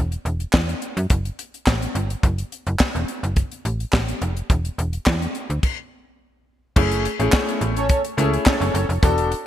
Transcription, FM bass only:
Already playing: E1
0.25 E1
0.54 E2
0.97 F#2
1.10 F#1
1.67 A1
1.95 G1
2.23 F#1
2.67 F#1
2.95 E1
3.23 F#1
3.65 A1
3.93 A1
4.22 F1
4.50 E1
4.78 E1
5.07 E2
5.50 D2
6.76 F#1
7.20 A1
7.61 A1
8.18 C#2
8.61 F#1
8.74 F#1
8.89 F1
9.03 E1

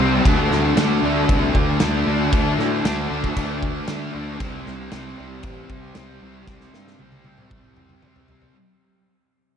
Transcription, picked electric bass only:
0.00 C2
0.26 D2
0.51 D2
0.76 D2
1.02 D2
1.29 C2
1.55 D2
1.81 D2
2.07 D2
2.33 D2
2.58 A2
2.84 D2
3.11 D2
3.37 D2
3.88 D3
4.15 D2
4.41 C2
4.67 C2
4.93 C2
5.19 C2
5.44 A1
5.70 C2
5.96 C2
6.22 C2
6.48 C2
6.74 G2
7.00 C2
7.26 C2
7.51 C2
8.04 C3
8.29 C2

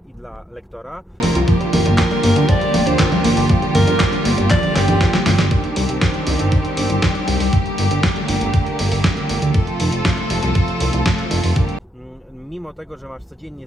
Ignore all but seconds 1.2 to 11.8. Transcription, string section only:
Already playing: C3 F3 A#3 F4 A#4
1.48 D3 G3 F4 G4
5.51 D#3 G3 C4 D4 G4
7.53 D3 A3 A#3
9.54 C3 F3 F4 A4
11.56 D3 G3 A#3 G4

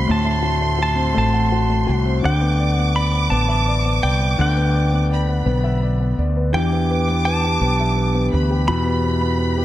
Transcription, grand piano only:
Already playing: A3 C4 F#4 F#5
0.07 A2
0.25 A3
0.43 F#4
0.60 A3
0.78 F#4
0.95 C4
1.14 A3
1.34 F#5
1.52 F#4
1.69 A3
1.87 F#4
2.06 C4
2.23 D3
2.41 B3
2.59 D5
2.78 B3
2.96 D5
3.13 B4
3.31 B3
3.49 E5
3.67 D5
3.85 B3
4.03 D5
4.21 B4
4.38 D3
4.57 B3
4.74 D5
4.93 B3
5.11 D5
5.29 B4
5.45 B3
5.64 E5
5.83 D5
6.00 B3
6.18 D5
6.37 B4
6.54 E3
6.73 B3
6.91 B4
7.10 B3
7.27 B4
7.44 G4
7.62 B3
7.80 E5
7.97 B4
8.15 B3
8.33 B4
8.50 G4
8.68 B2
8.86 B3
9.04 B4
9.22 B3
9.38 B4
9.57 G4

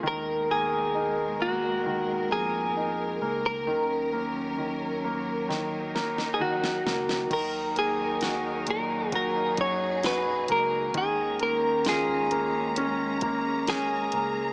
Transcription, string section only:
0.04 B2 G#3 A#4
3.68 F#3 C#4
5.49 D#4
7.30 F#3 D#4 A#4
9.14 G#4
10.95 G#3 C#4 A#5

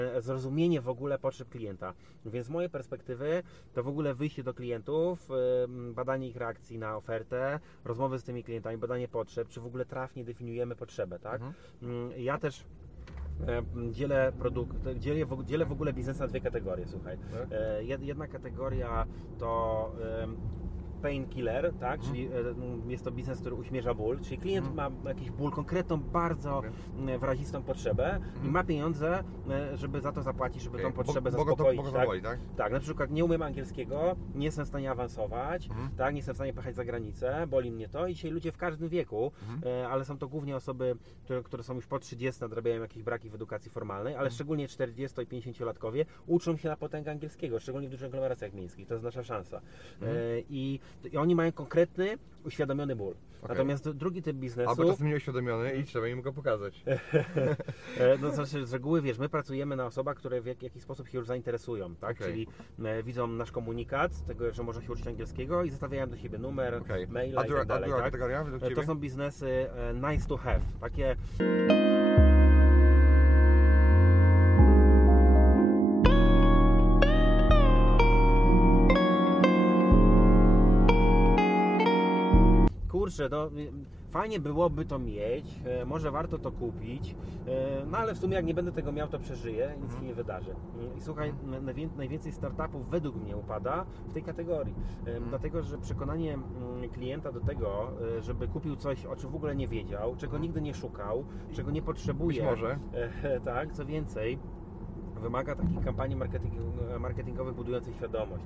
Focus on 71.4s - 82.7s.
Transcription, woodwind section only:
Already playing: G#3 F4 C5
71.68 D#3 D#4
76.03 D#3 F#3 A#3 C#4

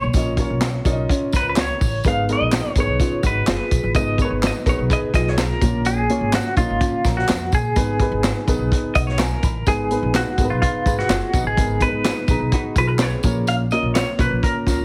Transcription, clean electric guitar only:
Already playing: C#5
1.36 B4
1.49 B4
1.60 C#5
2.08 F5
2.33 D#5
2.80 C#5
3.27 B4
3.96 D#5
4.22 C#5
4.47 D#5
4.69 C#5
4.93 D#5
5.15 D#5
5.29 C#5
5.39 A#4
5.86 G#4
6.35 F#4
6.57 F4
7.17 F#4
7.55 G#4
8.95 D#5
9.07 C#5
9.19 A#4
9.68 G#4
10.16 F#4
10.50 F4
10.62 F4
10.99 F#4
11.47 G#4
11.82 B4
12.78 B4
12.87 A#4 B4
13.02 C#5
13.48 F5
13.72 D#5
13.94 C#5
14.20 B4
14.44 A#4

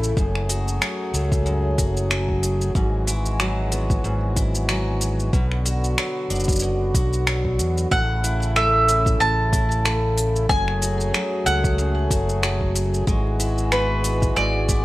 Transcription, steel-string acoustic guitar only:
Already playing: A2 A3 C#4 E4
0.17 F#2
0.49 F#4
0.81 F#3
1.14 A3
1.46 F#2
1.78 F#4
2.10 F#3
2.75 G#2
3.07 E4
3.40 F#3
3.72 B3
4.04 G#2
4.37 E4
4.69 F#3
5.33 B2
5.65 F#4
5.98 F#3
6.30 D4
6.62 B2
6.94 F#4
7.27 F#3
7.91 A2
8.24 E4
8.56 A3
8.88 C#4
9.20 A2
9.53 E4
9.85 A3
10.49 F#2
10.82 F#4
11.14 F#3
11.46 A3
11.78 F#2
12.10 F#4
12.43 F#3
13.07 G#3
13.39 E4
13.72 B3
14.04 B3
14.36 G#3
14.69 E4

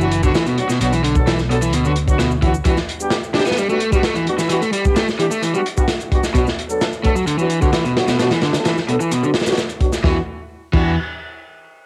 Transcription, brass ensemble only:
0.00 F#3 B3 D4 F#4
0.23 F#3 B3 D4 F#4
0.58 F#3 B3 D4 F#4
0.81 F#3 B3 D4 F#4
1.16 F#3 B3 D4 A4
1.50 F#3 B3 D4 A4
1.85 F#3 B3 D4 F#4
2.08 F#3 B3 D4 F#4
2.42 F#3 B3 D4 F#4
2.65 G3 B3 D4 F#4
3.00 G3 B3 D4 G4
3.34 G3 B3 D4 G4
3.69 G3 B3 D4 F#4
3.92 G3 B3 D4 F#4
4.27 G3 B3 D4 F#4
4.50 G3 B3 D4 F#4
4.84 G3 B3 D4 G4
5.19 G3 B3 D4 G4
5.54 G3 B3 D4 F#4
5.77 G3 B3 D4 F#4
6.11 G3 B3 D4 F#4
6.34 F#3 B3 D4 F#4
6.69 F#3 B3 D4 A4
7.03 F#3 B3 D4 A4
7.38 F#3 B3 D4 F#4
7.61 F#3 B3 D4 F#4
7.96 F#3 B3 D4 F#4
8.19 F#3 B3 D4 F#4
8.54 F#3 B3 D4 A4
8.89 F#3 B3 D4 A4
9.23 F#3 B3 D4 F#4
9.46 F#3 B3 D4 F#4
9.81 F#3 B3 D4 F#4
10.04 G3 B3 D4 F#4
10.73 G3 B3 D4 F#4

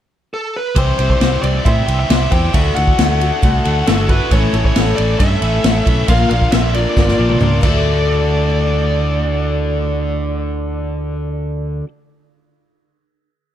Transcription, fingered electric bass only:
0.76 C2
0.99 C2
1.20 C2
1.43 C2
1.66 A2
1.88 C2
2.10 C2
2.32 E2
2.54 D2
2.77 D2
2.99 D2
3.43 C2
3.66 D2
3.88 G1
4.31 A1
4.53 A1
4.76 A1
4.99 A1
5.20 G2
5.42 A1
5.64 A1
5.87 B1
6.08 A#1
6.31 A#1
6.53 A#1
6.97 G1
7.19 A#1
7.42 C#2
7.63 D2

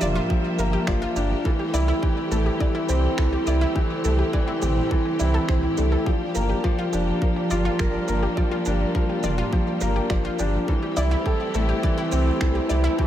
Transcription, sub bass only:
0.01 F1
0.58 G1
0.88 G1
1.16 G1
1.73 C2
2.31 A1
2.89 C2
3.18 C2
3.47 C2
4.05 C2
4.62 A1
5.20 C2
5.49 C2
5.78 C2
6.36 G1
6.93 F1
7.51 G1
7.79 G1
8.08 G1
8.66 G1
9.24 F1
9.81 G1
10.10 G1
10.39 G1
10.97 C2
11.54 A1
12.12 C2
12.41 C2
12.70 C2

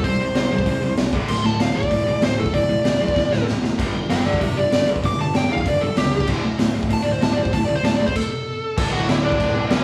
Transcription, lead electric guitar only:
0.04 C5
1.29 C6
1.46 A5
1.61 F5
1.76 D5
2.24 C5
2.40 A4
2.54 D5
4.10 B4 G5
4.25 D5 F#5
4.40 G4 E5
4.57 D5
5.06 D6
5.21 A5
5.36 G5
5.52 F5
5.68 D5
5.82 A4
5.98 G4
6.93 A5
7.02 D5
7.12 C5
7.23 A5
7.33 D5
7.42 C5
7.53 A5
7.65 D5
7.75 C5
7.85 A5
7.95 D5
8.06 C5
8.16 A4
8.78 A4 A5
8.93 F#4 F#5
9.09 E4 E5
9.24 D4 D5
9.72 C#4 C#5

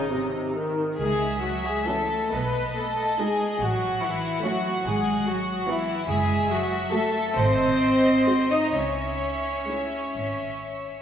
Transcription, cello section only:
Already playing: D#3
1.00 G#3
1.44 F#3
1.67 G#3
1.88 A3
2.32 B3
2.76 A3
3.19 G#3
3.61 F#3
4.03 E3
4.45 F#3
4.87 G#3
5.28 F#3
5.69 E3
6.10 G#3
6.50 F#3
6.93 A3
7.37 C4
8.51 D#4
8.74 C#4

